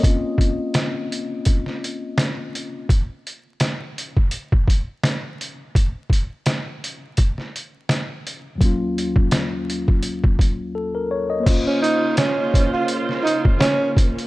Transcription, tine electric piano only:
0.00 2.82 A#3 medium
0.00 2.84 C4 medium
0.00 2.85 C#4 medium
0.00 0.21 D#5 medium
0.07 2.87 F4 medium
8.56 11.40 D#2 medium
8.56 11.41 F#3 medium
8.61 11.39 A#3 medium
8.61 11.44 C#4 medium
8.65 11.45 F4 medium
10.75 10.94 A4 medium
10.95 11.10 A#4 medium
11.11 11.30 C#5 medium
11.30 11.64 D#5 medium
11.40 14.25 A#3 medium
11.40 14.26 C5 medium
11.47 14.26 C#4 medium
11.47 14.26 F4 medium

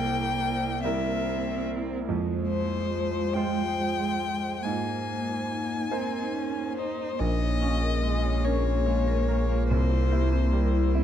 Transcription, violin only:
0.00 0.82 G5 medium
0.83 1.64 E5 medium
2.48 3.35 C5 medium
3.34 4.64 G5 medium
4.62 6.76 G#5 medium
6.77 7.21 C5 medium
7.20 8.46 D#5 medium
8.44 9.68 C#5 medium
9.69 11.04 C5 medium

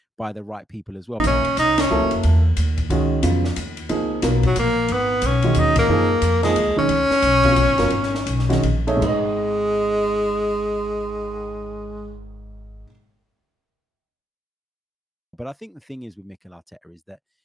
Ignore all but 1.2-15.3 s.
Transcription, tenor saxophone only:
1.27 1.56 C#4 medium
1.59 1.82 D#4 loud
1.80 2.13 C#4 medium
4.47 4.57 F#3 medium
4.59 4.94 A#3 medium
4.93 5.27 B3 medium
5.26 5.61 C#4 medium
5.59 5.78 D#4 loud
5.78 6.40 A#3 medium
6.44 6.74 G#3 medium
6.78 8.60 C#4 loud
9.03 12.13 G#3 medium

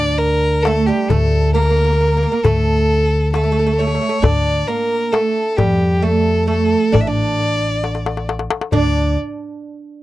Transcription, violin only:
0.00 0.19 D5 loud
0.18 0.64 A#4 loud
0.62 0.88 A4 medium
0.86 1.10 G4 medium
1.08 1.52 A4 medium
1.53 2.44 A#4 medium
2.43 3.32 A4 medium
3.32 3.80 A4 medium
3.78 4.25 C#5 medium
4.23 4.69 D5 medium
4.68 5.13 A#4 medium
5.12 5.58 A4 medium
5.57 6.04 G4 medium
6.03 6.48 A4 medium
6.48 6.95 A4 medium
6.93 7.02 D5 medium
7.01 7.09 E5 medium
7.07 8.28 D5 medium
8.73 9.15 D5 medium

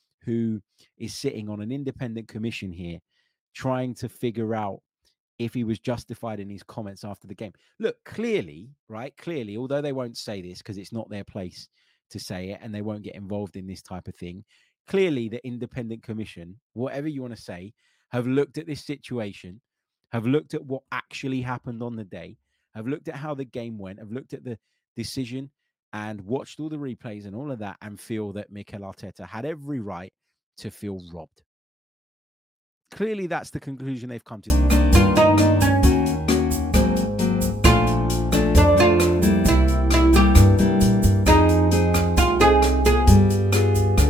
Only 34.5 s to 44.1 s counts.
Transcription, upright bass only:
34.50 34.89 C2 medium
34.93 35.79 G2 medium
35.83 36.70 D#2 loud
36.74 37.60 G#1 medium
37.64 38.51 A#1 loud
38.55 39.41 F2 medium
39.45 40.32 C2 loud
40.36 40.57 G2 medium
40.59 40.79 C3 medium
40.81 41.02 A#2 medium
41.04 41.24 G2 medium
41.26 42.13 F2 medium
42.17 43.03 C2 medium
43.07 43.94 G2 loud
43.98 44.09 D2 medium

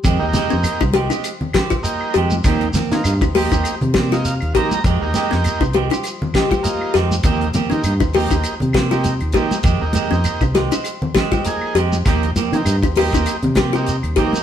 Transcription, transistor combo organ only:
0.19 0.82 A#3 medium
0.19 0.82 D#4 medium
0.19 0.82 G4 medium
1.83 2.15 A#3 medium
1.83 2.15 D#4 medium
1.83 2.16 G4 loud
2.44 2.68 A#3 medium
2.44 2.69 D#4 medium
2.44 2.69 G4 medium
2.91 3.14 A#3 medium
2.91 3.14 D#4 medium
2.91 3.14 F4 medium
3.36 3.75 A#3 medium
3.36 3.75 D#4 medium
3.36 3.76 G4 medium
3.96 4.11 D5 medium
4.13 4.34 A#3 medium
4.13 4.34 D#4 medium
4.13 4.35 F4 medium
4.13 4.25 D#5 medium
4.26 4.53 F5 medium
4.56 4.79 A#3 medium
4.56 4.80 D#4 medium
4.56 4.80 G4 loud
4.56 4.83 A#5 medium
5.01 5.63 A#3 medium
5.01 5.63 D#4 medium
5.01 5.64 G4 loud
6.63 6.95 A#3 medium
6.63 6.96 D#4 medium
6.63 6.95 F4 medium
7.24 7.49 A#3 medium
7.24 7.49 D#4 medium
7.24 7.49 G4 medium
7.70 7.93 A#3 medium
7.70 7.94 D#4 medium
7.70 7.94 G4 medium
8.15 8.55 A#3 medium
8.15 8.55 D#4 medium
8.15 8.55 G4 medium
8.90 9.13 A#3 medium
8.90 9.14 D#4 medium
8.90 9.14 G4 medium
9.34 9.58 A#3 medium
9.34 9.59 D#4 medium
9.34 9.59 G4 medium
9.81 10.43 A#3 medium
9.81 10.44 D#4 medium
9.81 10.44 G4 medium
11.46 11.77 A#3 medium
11.46 11.77 D#4 medium
11.46 11.77 G#4 medium
12.07 12.30 A#3 medium
12.07 12.31 D#4 medium
12.07 12.31 G4 medium
12.55 12.76 A#3 medium
12.55 12.76 D#4 medium
12.55 12.77 G4 medium
12.97 13.36 A#3 medium
12.97 13.37 D#4 medium
12.97 13.37 G4 medium
13.75 13.96 A#3 medium
13.75 13.97 D#4 medium
13.75 13.97 G4 medium
14.17 14.41 A#3 medium
14.17 14.41 D#4 medium
14.17 14.42 G4 medium

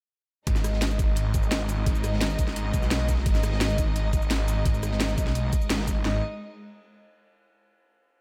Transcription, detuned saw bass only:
0.47 0.98 G#1 medium
0.99 1.33 G#1 loud
1.34 1.85 G#1 loud
1.86 2.37 G#1 loud
2.39 2.72 G#1 loud
2.74 3.25 B1 loud
3.26 3.77 G#1 loud
3.78 4.12 G#1 loud
4.13 4.64 G#1 loud
4.66 5.16 G#1 medium
5.18 5.51 B1 loud
5.70 6.04 G#1 loud
6.05 6.21 G#1 loud

